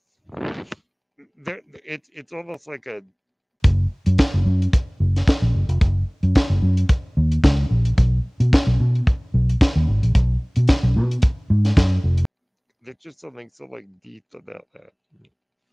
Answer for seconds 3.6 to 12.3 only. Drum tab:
HH |x--xx--xx--xx--x|x--xx--xx--xx--x|x--xx--xx--xx--x|x--xx--xx--xx--x|
SD |----o------oo---|----o-------o---|----o-------o---|----o------oo---|
BD |o---o---o---o---|o---o---o---o---|o---o---o---o---|o---o---o---o---|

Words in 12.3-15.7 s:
there's just something so like deep about that.